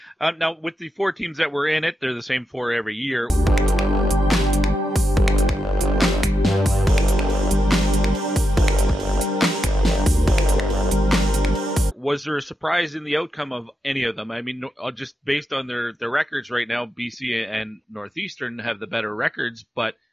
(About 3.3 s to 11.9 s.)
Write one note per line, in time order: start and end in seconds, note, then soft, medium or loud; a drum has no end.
3.30 3.45 D2 loud
3.30 11.91 G3 medium
3.30 11.91 D4 medium
3.30 6.85 G4 medium
3.30 11.91 G4 medium
3.30 11.91 C5 medium
3.30 11.91 G5 medium
3.47 4.09 G1 loud
3.47 kick loud
3.58 finger snap medium
3.68 closed hi-hat medium
3.79 finger snap medium
4.11 4.73 G1 loud
4.11 closed hi-hat medium
4.32 snare loud
4.32 clap loud
4.53 closed hi-hat medium
4.64 finger snap medium
4.96 kick loud
4.96 open hi-hat medium
5.17 5.79 G1 loud
5.17 kick loud
5.28 finger snap medium
5.38 closed hi-hat medium
5.49 finger snap medium
5.49 kick medium
5.81 6.22 G1 loud
5.81 closed hi-hat medium
6.02 snare loud
6.02 clap medium
6.23 6.43 G1 loud
6.23 finger snap medium
6.23 kick medium
6.23 closed hi-hat medium
6.45 6.85 G2 loud
6.45 snare medium
6.66 kick loud
6.66 open hi-hat medium
6.87 7.49 G1 loud
6.87 11.91 A#4 loud
6.87 kick loud
6.87 crash medium
6.98 finger snap medium
7.08 closed hi-hat medium
7.19 finger snap medium
7.30 crash soft
7.51 8.13 G1 loud
7.51 closed hi-hat medium
7.72 snare loud
7.72 clap medium
7.72 crash medium
7.94 closed hi-hat medium
8.04 finger snap medium
8.15 crash soft
8.36 kick loud
8.36 open hi-hat medium
8.57 9.19 G1 loud
8.57 kick loud
8.57 crash medium
8.68 finger snap medium
8.79 closed hi-hat medium
8.89 kick medium
9.00 crash soft
9.21 closed hi-hat medium
9.42 snare loud
9.42 clap medium
9.42 crash medium
9.64 10.05 G1 loud
9.64 finger snap medium
9.64 kick medium
9.64 closed hi-hat medium
9.85 snare medium
9.85 crash medium
10.06 10.26 D2 loud
10.06 kick loud
10.06 open hi-hat loud
10.27 10.90 G1 loud
10.27 kick loud
10.27 crash medium
10.38 finger snap medium
10.49 closed hi-hat medium
10.60 finger snap medium
10.70 crash soft
10.91 11.54 G1 loud
10.91 closed hi-hat medium
11.13 snare loud
11.13 clap medium
11.13 crash medium
11.34 closed hi-hat medium
11.45 finger snap medium
11.55 crash medium
11.76 kick loud
11.76 open hi-hat medium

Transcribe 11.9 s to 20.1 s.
Was there a surprise in the outcome of any of them? I mean, uh, just based on their, their records right now, BC and Northeastern have the better records, but